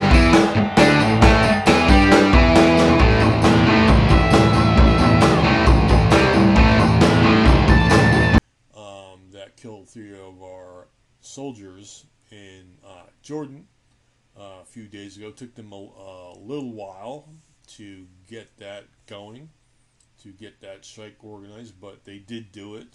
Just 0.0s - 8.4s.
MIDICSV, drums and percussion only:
0, 0, Header, 1, 2, 480
1, 0, Start_track
1, 0, Tempo, 444774
1, 1312, Time_signature, 4, 2, 24, 8
1, 9046, End_track
2, 0, Start_track
2, 0, Title_t, "Drums"
2, 120, Note_on_c, 9, 36, 110
2, 145, Note_on_c, 9, 54, 81
2, 227, Note_off_c, 9, 36, 0
2, 253, Note_off_c, 9, 54, 0
2, 354, Note_on_c, 9, 49, 60
2, 359, Note_on_c, 9, 38, 109
2, 369, Note_on_c, 9, 54, 77
2, 462, Note_off_c, 9, 49, 0
2, 467, Note_off_c, 9, 38, 0
2, 477, Note_off_c, 9, 54, 0
2, 827, Note_on_c, 9, 49, 68
2, 832, Note_on_c, 9, 38, 121
2, 859, Note_on_c, 9, 54, 89
2, 935, Note_off_c, 9, 49, 0
2, 940, Note_off_c, 9, 38, 0
2, 967, Note_off_c, 9, 54, 0
2, 1082, Note_on_c, 9, 54, 75
2, 1190, Note_off_c, 9, 54, 0
2, 1308, Note_on_c, 9, 54, 27
2, 1315, Note_on_c, 9, 49, 61
2, 1317, Note_on_c, 9, 36, 109
2, 1320, Note_on_c, 9, 38, 120
2, 1416, Note_off_c, 9, 54, 0
2, 1423, Note_off_c, 9, 49, 0
2, 1425, Note_off_c, 9, 36, 0
2, 1428, Note_off_c, 9, 38, 0
2, 1539, Note_on_c, 9, 54, 83
2, 1647, Note_off_c, 9, 54, 0
2, 1790, Note_on_c, 9, 54, 102
2, 1799, Note_on_c, 9, 49, 63
2, 1803, Note_on_c, 9, 38, 116
2, 1898, Note_off_c, 9, 54, 0
2, 1907, Note_off_c, 9, 49, 0
2, 1911, Note_off_c, 9, 38, 0
2, 2034, Note_on_c, 9, 36, 102
2, 2036, Note_on_c, 9, 54, 89
2, 2142, Note_off_c, 9, 36, 0
2, 2144, Note_off_c, 9, 54, 0
2, 2280, Note_on_c, 9, 49, 53
2, 2285, Note_on_c, 9, 38, 117
2, 2285, Note_on_c, 9, 54, 79
2, 2388, Note_off_c, 9, 49, 0
2, 2392, Note_off_c, 9, 38, 0
2, 2393, Note_off_c, 9, 54, 0
2, 2516, Note_on_c, 9, 36, 114
2, 2624, Note_off_c, 9, 36, 0
2, 2755, Note_on_c, 9, 49, 59
2, 2759, Note_on_c, 9, 38, 121
2, 2762, Note_on_c, 9, 54, 98
2, 2863, Note_off_c, 9, 49, 0
2, 2867, Note_off_c, 9, 38, 0
2, 2870, Note_off_c, 9, 54, 0
2, 2992, Note_on_c, 9, 54, 83
2, 2999, Note_on_c, 9, 38, 67
2, 3100, Note_off_c, 9, 54, 0
2, 3107, Note_off_c, 9, 38, 0
2, 3109, Note_on_c, 9, 43, 80
2, 3217, Note_off_c, 9, 43, 0
2, 3229, Note_on_c, 9, 43, 81
2, 3235, Note_on_c, 9, 36, 105
2, 3337, Note_off_c, 9, 43, 0
2, 3342, Note_off_c, 9, 36, 0
2, 3349, Note_on_c, 9, 54, 28
2, 3454, Note_off_c, 9, 54, 0
2, 3454, Note_on_c, 9, 54, 71
2, 3471, Note_on_c, 9, 43, 67
2, 3562, Note_off_c, 9, 54, 0
2, 3579, Note_off_c, 9, 43, 0
2, 3688, Note_on_c, 9, 54, 95
2, 3710, Note_on_c, 9, 43, 82
2, 3715, Note_on_c, 9, 38, 100
2, 3796, Note_off_c, 9, 54, 0
2, 3818, Note_off_c, 9, 43, 0
2, 3823, Note_off_c, 9, 38, 0
2, 3959, Note_on_c, 9, 43, 65
2, 4067, Note_off_c, 9, 43, 0
2, 4182, Note_on_c, 9, 54, 78
2, 4190, Note_on_c, 9, 43, 80
2, 4192, Note_on_c, 9, 36, 100
2, 4290, Note_off_c, 9, 54, 0
2, 4298, Note_off_c, 9, 43, 0
2, 4300, Note_off_c, 9, 36, 0
2, 4412, Note_on_c, 9, 54, 73
2, 4430, Note_on_c, 9, 43, 70
2, 4432, Note_on_c, 9, 36, 91
2, 4519, Note_off_c, 9, 54, 0
2, 4538, Note_off_c, 9, 43, 0
2, 4538, Note_on_c, 9, 54, 26
2, 4540, Note_off_c, 9, 36, 0
2, 4645, Note_off_c, 9, 54, 0
2, 4645, Note_on_c, 9, 54, 90
2, 4674, Note_on_c, 9, 43, 85
2, 4679, Note_on_c, 9, 38, 115
2, 4753, Note_off_c, 9, 54, 0
2, 4782, Note_off_c, 9, 43, 0
2, 4787, Note_off_c, 9, 38, 0
2, 4887, Note_on_c, 9, 54, 71
2, 4913, Note_on_c, 9, 43, 61
2, 4995, Note_off_c, 9, 54, 0
2, 5021, Note_off_c, 9, 43, 0
2, 5153, Note_on_c, 9, 36, 119
2, 5155, Note_on_c, 9, 43, 85
2, 5253, Note_on_c, 9, 54, 29
2, 5261, Note_off_c, 9, 36, 0
2, 5263, Note_off_c, 9, 43, 0
2, 5361, Note_off_c, 9, 54, 0
2, 5374, Note_on_c, 9, 54, 69
2, 5394, Note_on_c, 9, 43, 61
2, 5482, Note_off_c, 9, 54, 0
2, 5502, Note_off_c, 9, 43, 0
2, 5619, Note_on_c, 9, 54, 92
2, 5628, Note_on_c, 9, 43, 76
2, 5632, Note_on_c, 9, 38, 120
2, 5727, Note_off_c, 9, 54, 0
2, 5736, Note_off_c, 9, 43, 0
2, 5740, Note_off_c, 9, 38, 0
2, 5875, Note_on_c, 9, 43, 68
2, 5983, Note_off_c, 9, 43, 0
2, 6111, Note_on_c, 9, 54, 70
2, 6117, Note_on_c, 9, 36, 105
2, 6119, Note_on_c, 9, 43, 67
2, 6219, Note_off_c, 9, 54, 0
2, 6225, Note_off_c, 9, 36, 0
2, 6227, Note_off_c, 9, 43, 0
2, 6347, Note_on_c, 9, 54, 71
2, 6360, Note_on_c, 9, 36, 84
2, 6366, Note_on_c, 9, 43, 60
2, 6455, Note_off_c, 9, 54, 0
2, 6467, Note_off_c, 9, 36, 0
2, 6474, Note_off_c, 9, 43, 0
2, 6476, Note_on_c, 9, 54, 27
2, 6584, Note_off_c, 9, 54, 0
2, 6588, Note_on_c, 9, 54, 85
2, 6597, Note_on_c, 9, 43, 87
2, 6602, Note_on_c, 9, 38, 114
2, 6695, Note_off_c, 9, 54, 0
2, 6705, Note_off_c, 9, 43, 0
2, 6710, Note_off_c, 9, 38, 0
2, 6832, Note_on_c, 9, 54, 65
2, 6837, Note_on_c, 9, 43, 59
2, 6940, Note_off_c, 9, 54, 0
2, 6945, Note_off_c, 9, 43, 0
2, 7076, Note_on_c, 9, 43, 81
2, 7080, Note_on_c, 9, 36, 108
2, 7184, Note_off_c, 9, 43, 0
2, 7188, Note_off_c, 9, 36, 0
2, 7213, Note_on_c, 9, 54, 22
2, 7321, Note_off_c, 9, 54, 0
2, 7326, Note_on_c, 9, 43, 60
2, 7332, Note_on_c, 9, 54, 64
2, 7434, Note_off_c, 9, 43, 0
2, 7440, Note_off_c, 9, 54, 0
2, 7564, Note_on_c, 9, 43, 88
2, 7568, Note_on_c, 9, 38, 116
2, 7586, Note_on_c, 9, 54, 87
2, 7671, Note_off_c, 9, 43, 0
2, 7676, Note_off_c, 9, 38, 0
2, 7694, Note_off_c, 9, 54, 0
2, 7807, Note_on_c, 9, 43, 68
2, 7915, Note_off_c, 9, 43, 0
2, 8048, Note_on_c, 9, 36, 106
2, 8054, Note_on_c, 9, 43, 85
2, 8069, Note_on_c, 9, 54, 81
2, 8156, Note_off_c, 9, 36, 0
2, 8162, Note_off_c, 9, 43, 0
2, 8177, Note_off_c, 9, 54, 0
2, 8289, Note_on_c, 9, 36, 87
2, 8292, Note_on_c, 9, 54, 81
2, 8294, Note_on_c, 9, 43, 71
2, 8397, Note_off_c, 9, 36, 0
2, 8400, Note_off_c, 9, 54, 0
2, 8402, Note_off_c, 9, 43, 0
2, 8416, Note_on_c, 9, 54, 30
2, 8521, Note_off_c, 9, 54, 0
2, 8521, Note_on_c, 9, 54, 105
2, 8533, Note_on_c, 9, 43, 91
2, 8537, Note_on_c, 9, 38, 110
2, 8629, Note_off_c, 9, 54, 0
2, 8641, Note_off_c, 9, 43, 0
2, 8645, Note_off_c, 9, 38, 0
2, 8767, Note_on_c, 9, 54, 85
2, 8770, Note_on_c, 9, 43, 59
2, 8875, Note_off_c, 9, 54, 0
2, 8878, Note_off_c, 9, 43, 0
2, 8999, Note_on_c, 9, 43, 82
2, 9003, Note_on_c, 9, 36, 101
2, 9046, Note_off_c, 9, 36, 0
2, 9046, Note_off_c, 9, 43, 0
2, 9046, End_track
0, 0, End_of_file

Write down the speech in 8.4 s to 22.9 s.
um, that killed three of our soldiers in uh, Jordan uh, a few days ago. It took them a, a, little while to get that going, to get that strike organized, but they did do it.